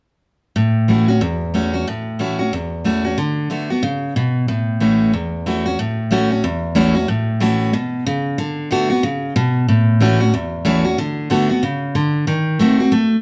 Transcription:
steel-string acoustic guitar
0.56 A2
0.88 E3 A3 C#4 F#4
1.08 C#4 F#4
1.21 E2
1.54 E3 A3 C#4 F#4
1.73 C#4 F#4
1.87 A2
2.19 E3 A3 C#4 F#4
2.39 C#4 F#4
2.53 E2
2.84 E3 A3 C#4 F#4
3.05 C#4 F#4
3.18 D3
3.50 D3 A3 B3 F#4
3.70 B3 F#4
3.83 C#3
4.16 B2
4.48 A2
4.80 E3 A3 C#4 F#4
5.13 E2
5.46 E3 A3 C#4 F#4
5.66 C#4 F#4
5.79 A2
6.11 E3 A3 C#4 F#4
6.30 C#4 F#4
6.44 E2
6.75 E3 A3 C#4 F#4
6.95 C#4 F#4
7.08 A2
7.40 E3 A3 C#4 F#4
7.73 B2
8.06 C#3
8.38 D3
8.71 D3 A3 B3 F#4
8.90 B3 F#4
9.03 C#3
9.36 B2
9.68 A2
10.00 E3 A3 C#4 F#4
10.20 C#4 F#4
10.34 E2
10.65 E3 A3 C#4 F#4
10.85 C#4 F#4
10.98 D3
11.30 D3 A3 B3 F#4
11.49 B3 F#4
11.63 C#3
11.95 D3
12.27 D#3
12.59 D#3 A3 C4 F#4
12.80 C4 F#4
12.92 A3

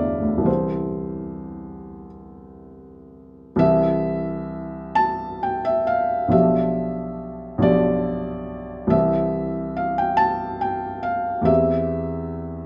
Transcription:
felt piano
Already playing: G1 D2 E2 D3 D5 E5 F5
0.20 D2
0.37 C2
0.43 E3 C4 G4 C5
3.56 C2 E3 C4 G4 E5
4.95 A5
5.43 G5
5.65 E5
5.87 F5
6.28 B1 F3 D4 E5
6.32 G4
7.58 B1 F3 D4
7.62 G4 D5
8.87 C2 E3 C4 G4 E5
9.77 F5
9.98 G5
10.17 A5
10.61 G5
11.03 F5
11.41 E2 E3 C4 E5
11.46 G4

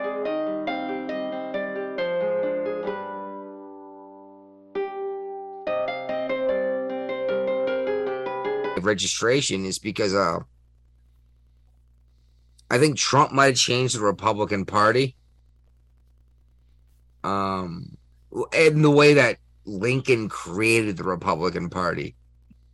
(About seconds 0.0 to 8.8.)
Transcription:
nylon-string guitar
Already playing: G#3 C4 D5
0.04 G#4
0.25 D#3 D#5
0.46 G3
0.67 C4 F5
0.88 G4
1.09 G3 D#5
1.32 C4
1.54 G3 D5
1.75 G4
1.98 F3 C5
2.21 G#3
2.43 D4
2.66 G#4
2.83 G2 G3 D4
2.87 B4
4.75 G4
5.67 C3 D#5
5.87 F5
6.09 C4 D#5
6.29 C5
6.49 G3 D5
6.89 C4
7.09 C5
7.28 G3 A#4
7.47 C5
7.67 C4 A#4
7.87 G#4
8.06 C3 G4
8.26 B4
8.44 D4 G#4
8.64 B4

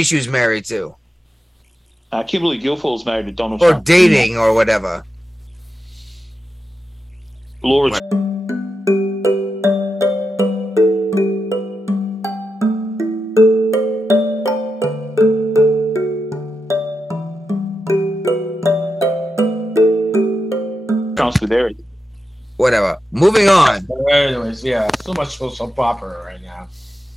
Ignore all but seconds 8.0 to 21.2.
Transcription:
kalimba
Already playing: G3 G4 D5
8.11 G3
8.49 B3
8.87 G3 G4
9.25 G4 B4
9.64 G3 D5
10.01 C5 D5
10.39 G3 B4
10.77 E4 A4
11.13 G3
11.17 G4
11.52 B4
11.88 G3
12.24 G5
12.61 A3
13.00 E4
13.37 A3 A4
13.73 C5
14.10 A3 D5
14.46 C5 A5
14.82 D3 B4
15.17 A3 A4
15.56 D3 A4
15.96 F#4
16.32 D3
16.70 D5
17.10 E3
17.49 G3
17.87 E3 G4
18.25 F#4 B4
18.63 E3 D5
19.01 C5 E5
19.38 A3 B4
19.76 E4 A4
20.14 A3 G4
20.52 C5
20.89 A3

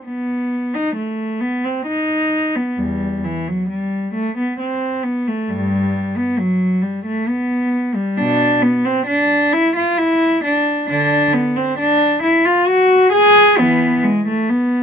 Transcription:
cello
0.06 B3
0.74 D#4
0.96 A3
1.41 B3
1.65 C4
1.87 D#4
2.56 B3
2.78 E2 G3
3.24 E3
3.48 F#3
3.69 G3
4.14 A3
4.37 B3
4.59 C4
5.04 B3
5.28 A3
5.49 G2 G3
6.17 B3
6.38 F#3
6.82 G3
7.05 A3
7.28 B3
7.95 G3
8.17 B2 D4
8.62 B3
8.85 C4
9.06 D4
9.53 E4
9.76 F4
9.98 E4
10.44 D4
10.89 D3 D4
11.34 B3
11.56 C4
11.78 D4
12.23 E4
12.45 F4
12.67 F#4
13.12 G#4
13.58 E3 B3
14.04 G#3
14.27 A3
14.49 B3

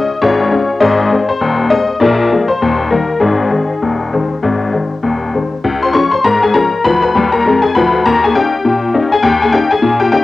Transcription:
honky-tonk piano
Already playing: D#5
0.22 G#1 G#2 F4 G#4 C#5
0.52 G#3 C#4
0.80 G#1 G#2 G#4 C5 D#5
1.12 G#3 C4
1.29 C5
1.41 D#1 D#2
1.70 G#3 C4 D#5
2.00 A#1 A#2 G#4 A#4 D5
2.32 F3 G#3 A#3
2.48 C5
2.61 D#1 D#2
2.91 D#3 G3 A#3 A#4
3.20 G#1 G#2 C4 D#4 G#4
3.50 D#3 G#3 C4
3.82 D#1 D#2
4.13 D#3 G#3 C4
4.43 G#1 G#2
4.73 D#3 G#3 C4
5.03 D#1 D#2
5.34 D#3 G#3 C4
5.64 C#2
5.82 C5 C6
5.93 F3 G#3 C#4 C#5 C#6
6.11 C5 C6
6.24 G#2 A#4 A#5
6.43 G#4 G#5
6.54 F3 G#3 C#4 A#4 A#5
6.84 D2 F3 B4 B5
7.02 B4 B5
7.15 D#2 G3
7.32 A#4 A#5
7.46 F2 G#3
7.62 G#4 G#5
7.75 D2 F3 B4 B5
8.06 D#2 A#4 A#5
8.24 G#4 G#5
8.35 A#3 C#4 D#4 G4 G5
8.65 A#2
8.94 A#3 C#4 D#4
9.12 G#4 G#5
9.23 D#2 G4 G5
9.42 G#4 G#5
9.52 A#3 C#4 D#4 G4 G5
9.71 G#4 G#5
9.82 A#2
10.00 G4 G5
10.12 A#3 C#4 D#4 G4 G5

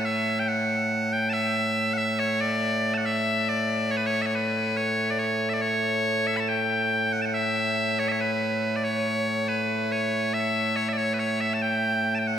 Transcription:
bagpipes
Already playing: A2 A3
0.05 E5
0.39 G5
0.48 F#5
1.13 G5
1.29 E5 A5
1.94 F#5
1.98 E5
2.19 C#5
2.41 D5
2.94 F#5 A5
3.06 E5
3.49 D5
3.91 C#5
3.97 B4
4.06 C#5
4.22 E5
4.26 C#5
4.35 B4
4.77 C#5
5.11 D5
5.19 C#5
5.49 E5
5.53 D5
5.62 C#5
6.27 E5
6.37 A5 B5
6.48 G5
7.13 F#5
7.22 F#5 A5
7.34 E5
7.99 C#5
8.08 C#5 E5
8.20 B4
8.76 D5
8.84 C#5
9.48 B4
9.92 C#5
10.34 E5
10.76 C#5
10.89 D5 E5
10.98 C#5
11.14 B4
11.19 C#5
11.41 E5
11.54 A5
11.62 G5
12.15 G5 A5
12.27 F#5

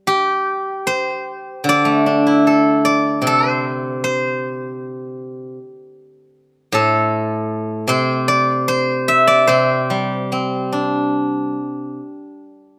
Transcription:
guzheng
0.07 G4
0.87 C5
1.64 D3
1.69 D5
1.85 A3
2.06 D4
2.27 E4
2.47 A4
2.85 D5
3.22 C3
3.27 A4
3.50 C5
4.04 C5
6.72 A2 A4
7.88 C3 C5
8.28 D5
8.68 C5
9.08 E5
9.27 D5
9.47 C3 C5
9.90 G3
10.32 C4
10.73 D4

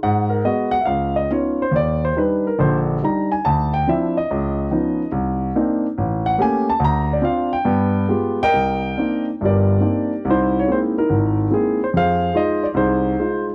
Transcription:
grand piano
0.03 G#2 F#5
0.30 A#4
0.45 G#3 B3 F#4 D#5
0.71 F#5
0.81 E5
0.85 C#2 F5
1.16 D#5
1.31 B3 C#4 D#4 F4 C#5
1.62 C5
1.71 D#2
1.76 D5
2.05 C5
2.17 G3 D4 D#4 B4
2.47 A#4
2.59 A#1 D3 C5
3.02 G3 D4 D#4 A#5
3.32 G#5
3.45 D2 A5
3.74 G5
3.88 F3 C4 D4 E4 E5
4.17 D#5
4.31 C#2
4.71 F3 B3 C#4 D#4
5.12 C2
5.56 A#3 C4 D4 D#4
5.98 A1
6.26 F#5
6.38 A3 A#3 C#4 G4 G#5
6.70 A5
6.80 D2
6.84 A#5
7.13 D5
7.22 C4 D4 F4 F5
7.53 G5
7.65 G2 B3
8.09 G#3 B3 F4 G4
8.43 A#4 D#5 G5
8.53 C2
8.98 A#3 C4 D4 D#4
9.41 G1 G2 G4 A#4
9.45 D5
9.81 A#3 C4 D4 D#4
10.25 C2
10.29 D#4 E4 C5
10.60 C#5
10.67 G#3 A#3 C4 E4
10.72 C5
10.98 D#4 E4 A#4
11.10 G#1
11.50 G#3 A#3 C4 E4 G#4
11.84 C5
11.94 F2 G#4 C5 F5
12.34 G#3 D#4 F4 D#5
12.63 D5
12.74 C2 D#4 G#4 C5
13.20 G#3 D#4 F4

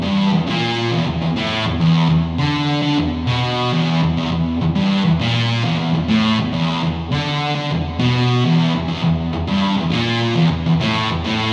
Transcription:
distorted electric guitar
0.02 G2
0.33 E2
0.47 A#2
0.92 E2
1.07 E2
1.22 E2
1.36 A2
1.65 E2
1.80 E2
2.09 E2
2.38 D3
2.82 D3
2.98 E2
3.27 B2
3.72 E2
4.03 E2
4.17 E2
4.32 E2
4.61 E2
4.75 G2
5.05 E2
5.20 A#2
5.64 E2
5.79 E2
5.95 E2
6.09 A2
6.40 E2
6.53 E2
6.83 E2
7.12 D3
7.55 D3
7.71 E2
7.99 B2
8.45 E2
8.75 E2
8.89 E2
9.03 E2
9.33 E2
9.48 G2
9.77 E2
9.91 A#2
10.35 E2
10.51 E2
10.66 E2
10.80 A2
11.09 E2
11.24 A2

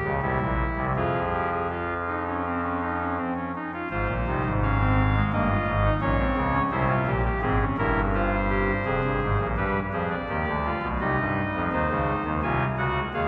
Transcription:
pipe organ
Already playing: G4
0.04 C#2 C#3
0.22 C2 C3 E4
0.40 A#1 A#2
0.76 C2 C3
0.96 F2 F3 F4 G#4
1.33 G4
1.52 G#4
1.70 F4
2.07 D#4
2.27 C#4
2.45 C4
2.64 C#4
2.81 D#4
3.00 C#4
3.17 C4
3.36 C#4
3.56 D#4
3.73 F4
3.90 G#1 G#2 F4 C5
4.08 A#1 A#2
4.27 C2 C3 D#4
4.45 G#1 G#2
4.62 C#4 F5
4.80 C4
5.16 G#3
5.32 G1 G2 A#3 D#5
5.50 F4
5.67 G#1 G#2
5.84 D#4
6.01 A#1 A#2 C#4 C#5
6.19 C4
6.37 C#2 C#3
6.54 C#4
6.71 C2 C3 E4 C5
6.88 F4
7.06 A#1 A#2 G4
7.25 G4
7.42 G#1 G#2 C4 G#4
7.61 C#4
7.78 G1 G2 E4 A#4
8.14 F4 C5
8.50 G4
8.85 F1 F2 G#4
9.04 G1 G2
9.22 G#1 G#2
9.39 A#1 A#2
9.57 G2 G3 G4 B4
9.93 F2 F3 G#4 C5
10.10 D5
10.29 D#2 D#3 G4
10.48 D2 D3
10.65 F4
10.82 B1 B2
11.00 C2 C3 D#4 D#5
11.19 G2 G3
11.54 F2 F3
11.72 D#2 D#3 C5
11.90 C#2 C#3
12.25 D#2 D#3
12.43 C2 C3 F4 G#5
12.78 C#2 C#3 F#4 F#5
13.13 D#2 D#3 G#4 F5

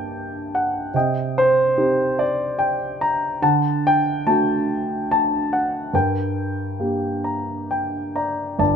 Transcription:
grand piano
Already playing: G2 A#3 D4 G4 D5 G5 A5
0.55 F#5
0.94 C3 D#5 G5
1.38 C5
1.78 C4 D#4 G4
2.19 D5
2.59 G5
3.01 A#5
3.42 D3 F#5 A5
3.87 G5
4.26 A3 D4 F#4 A5
5.11 A5
5.53 F#5
5.93 G2 A#4 G5
6.80 A#3 D4 G4
7.24 A#5
7.71 G5
8.16 D5 A#5
8.59 G1 G2 D5 A5

